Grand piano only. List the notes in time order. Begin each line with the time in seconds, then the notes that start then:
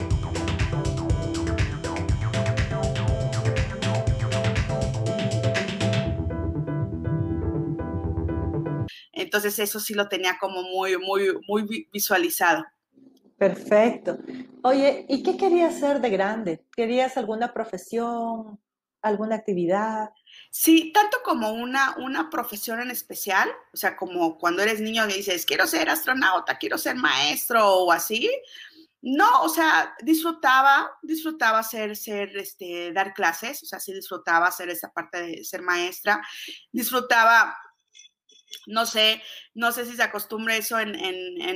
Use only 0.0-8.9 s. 0.35 G3 D4 E4 B4
0.72 G3 D4 E4 B4
1.09 G3 D4 E4 B4
1.47 G3 D4 E4 A4
1.84 G3 D4 E4 B4
2.33 C4 G4 A4 E5
2.71 C4 G4 A4 E5
3.08 C4 G4 A4 E5
3.45 C4 G4 A4 D5
3.82 C4 G4 A4 E5
4.32 C4 G4 A4 E5
4.69 C4 G4 A4 E5
5.06 C4 G4 A4 E5
5.43 C4 G4 A4 E5
5.80 C4 G4 A4 E5
6.30 G3 D4 E4 B4
6.67 G3 D4 E4 B4
7.04 G3 D4 E4 B4
7.42 G3 D4 E4 A4
7.79 G3 D4 E4 B4
8.28 G3 D4 E4 B4
8.66 G3 D4 E4 B4